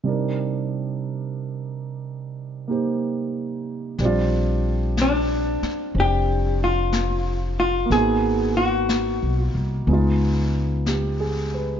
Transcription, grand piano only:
0.04 C3 G3 D4 D#4
0.09 A#4
2.68 A#3 D#4 G4 C5
4.00 G3 C4 D4
4.05 F4
5.96 C4 D4
7.86 A#3
7.91 B3 D#4
7.98 F#4
9.88 G#3 B3 D#4
9.93 F4
10.88 G4
11.20 G#4
11.54 B4

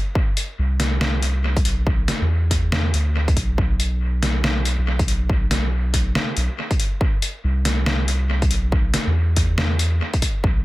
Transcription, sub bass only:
0.58 C2
1.65 B1
2.21 E2
2.94 D2
3.37 B1
3.58 B1
4.78 B1
6.37 B1
7.44 C2
8.51 B1
9.07 E2
10.44 B1

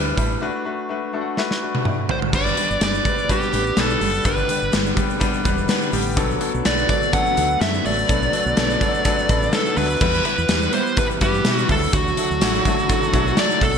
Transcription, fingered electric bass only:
Already playing: D2
0.17 A1
2.33 G1
2.70 G1
2.81 G1
3.53 A1
3.77 B1
4.01 F#1
4.25 G1
4.62 G1
4.73 G1
5.45 E1
5.93 A1
6.17 B1
6.54 B1
6.65 B1
7.37 D2
7.61 F#2
7.85 A1
8.09 B1
8.46 B1
8.57 B1
9.29 A1
9.77 D2
10.01 E2
10.38 E2
10.49 E2
11.22 G2
11.45 B2
11.69 D2
11.93 D2
12.31 D2
12.41 A1
13.14 B1
13.61 B1

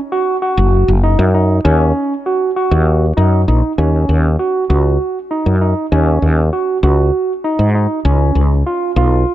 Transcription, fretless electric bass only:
0.57 F#1
0.88 F#1
1.19 F#2
1.65 D#2
2.71 D#2
3.17 F#2
3.48 A#1
3.78 D#2
4.09 D#2
4.70 C#2
5.46 F#2
5.92 D#2
6.22 D#2
6.83 C#2
7.59 G#2
8.05 C#2
8.35 C#2
8.96 B1

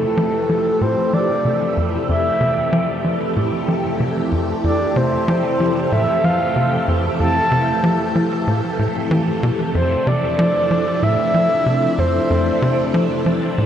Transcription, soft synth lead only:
Already playing: A4
0.82 C5
1.14 D5
2.09 E5
4.65 D5
4.97 C5
5.93 E5
6.24 F5
7.20 A5
9.75 C5
10.07 D5
11.03 E5
11.99 C5

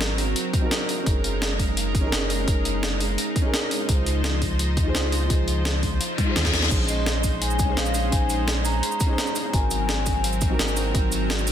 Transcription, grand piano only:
Already playing: C4 D#4 F#4 A#4
0.59 C4 D#4
0.64 F#4 A#4
1.03 C#4 D#4
1.07 G#4 A#4
2.00 C#4 D#4
2.05 G#4 A#4
2.44 C#4 D#4
2.49 G#4 A#4
3.42 C#4 D#4
3.46 G#4 A#4
3.86 D#4 F4
3.90 G#4 C5
4.83 D#4 F4
4.87 G#4 C5
5.27 D#4 F4
5.31 G#4 C5
6.24 D#4 F4
6.28 G#4 C5
6.68 C#4 D#4
6.72 G#4 C5
7.65 C#4 D#4
7.69 G#4 C5
8.09 C#4 D#4
8.13 G#4 C5
9.06 C#4 D#4
9.11 G#4 C5
9.50 C4 D#4
9.54 F#4 A#4
10.47 C4 D#4
10.52 F#4 A#4
10.91 C4 D#4
10.96 F#4 A#4

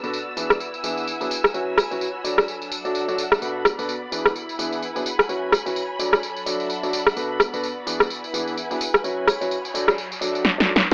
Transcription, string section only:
Already playing: B3
0.00 F#4 D5
0.37 E4
0.56 B4
0.80 F#5 G#5
1.31 F#4
1.73 C#5 B5
2.24 F#3
2.46 D4 A4
2.78 E5 F#5
3.41 B3
3.74 F#4 D5
4.12 E4
4.55 B4 F#5 G#5
5.06 F#4
5.48 C#5 B5
5.99 F#3
6.12 D4 A4
6.53 E5 F#5
7.17 B3
7.35 F#4
7.50 D5
7.87 E4
8.14 G#5
8.28 B4 F#5
8.81 F#4
9.24 C#5 B5
9.74 F#3
10.17 D4
10.28 A4 E5 F#5

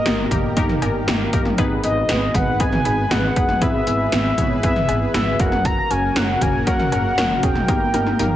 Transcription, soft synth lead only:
Already playing: D#5
1.84 D#5
2.35 F#5
2.60 G#5
3.11 F#5
3.62 E5
4.13 E5
4.63 E5
5.14 E5
5.40 F#5
5.65 A#5
5.90 G#5
6.16 F#5
6.42 G#5
6.66 F#5
7.43 G5

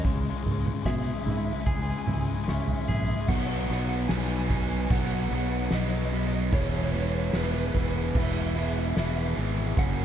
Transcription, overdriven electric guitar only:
0.05 C#3 G#3
0.13 C#3 G#3
0.20 C#3 G#3
0.29 C#3 G#3
0.36 C#3 G#3
0.43 C#3 G#3
0.51 C#3 G#3
0.58 C#3 G#3
0.67 C#3 G#3
0.74 C#3 G#3
0.82 C#3 G#3
0.90 C#3 G#3
0.98 C#3 G#3
1.05 C#3 G#3
1.13 C#3 G#3
1.21 C#3 G#3
1.29 C#3 G#3
1.36 C#3 G#3
1.44 C#3 G#3
1.52 C#3 G#3
1.60 C#3 G#3
1.67 C#3 G#3
1.74 C#3 G#3
1.83 C#3 G#3
1.91 C#3 G#3
1.97 C#3 G#3
2.05 C#3 G#3
2.14 C#3 G#3
2.22 C#3 G#3
2.28 C#3 G#3
2.36 C#3 G#3
2.44 C#3 G#3
2.52 C#3 G#3
2.60 C#3 G#3
2.67 C#3 G#3
2.75 C#3 G#3
2.83 C#3 G#3
2.91 C#3 G#3
2.97 C#3 G#3
3.06 C#3 G#3
3.14 C#3 G#3
3.21 C#3 G#3
3.30 B2 F#3 B3 D#4
3.71 B2 F#3 B3 D#4
4.10 B2 F#3 B3 D#4
4.50 B2 F#3 B3 D#4
4.91 B2 F#3 B3 D#4
5.32 B2 F#3 B3 D#4
5.72 B2 F#3 B3 D#4
6.12 B2 F#3 B3 D#4
6.52 E3 G#3 B3 E4
6.95 E3 G#3 B3 E4
7.36 E3 G#3 B3 E4
7.75 E3 G#3 B3 E4
8.17 E3 G#3 B3 E4
8.56 E3 G#3 B3 E4
8.96 E3 G#3 B3 E4
9.36 E3 G#3 B3 E4
9.77 F#2 C#3 F#3 A#3 C#4

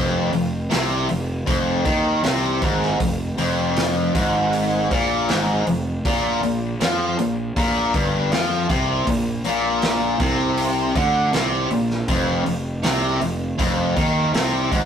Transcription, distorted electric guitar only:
Already playing: F2
0.32 F2
0.70 C3
1.08 F2
1.46 F2
1.85 D#3
2.23 C3
2.62 G#2
3.00 F2
3.38 F2
4.15 G#2
4.90 A#2
5.29 G#2
5.67 F2
6.06 A#2
6.43 A#2
6.81 F3
7.19 A#2
7.57 A#2
7.94 G2
8.32 F3
8.69 C3
9.07 A#2
9.45 A#2
10.20 C3
10.96 D3
11.33 C3
11.71 A#2
12.08 F2
12.45 F2
12.84 C3
13.21 F2
13.58 F2
13.96 D#3
14.33 C3
14.72 G#2

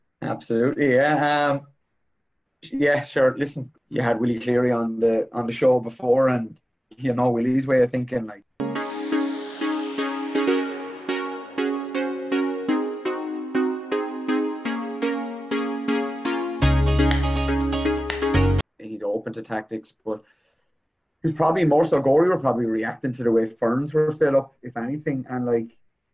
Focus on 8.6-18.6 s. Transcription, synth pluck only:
8.75 C#4 D#4 G#4
9.12 C#4 D#4 G#4
9.61 C#4 D#4 G#4
9.98 C#4 D#4 G#4
10.35 C#4 D#4 G#4
10.47 C#4 F#4 A#4
11.09 C#4 F#4 A#4
11.58 C#4 F#4 G#4
11.95 C#4 F#4 C5
12.32 C#4 F#4 A#4
12.68 C4 D#4 G#4
13.05 C4 D#4 F#4
13.55 C4 D#4 F#4
13.91 C4 D#4 G#4
14.28 C4 D#4 G#4
14.65 A#3 C#4 G#4
15.02 A#3 C#4 A#4
15.51 A#3 C#4 G#4
15.88 A#3 C#4 G#4
16.25 A#3 C#4 F4
16.62 C#4 D#4 G#4
16.99 C#4 D#4 G#4
17.48 C#4 D#4 G#4
17.85 C#4 D#4 G#4
18.22 C#4 D#4 G#4
18.34 C#4 F#4 A#4

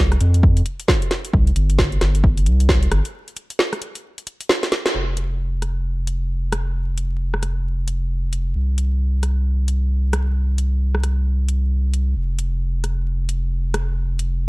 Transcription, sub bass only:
Already playing: C2
0.21 F2
1.33 C2
1.56 G1
2.01 G1
2.46 C2
2.92 G1
4.95 F1
8.55 C2
12.16 F1

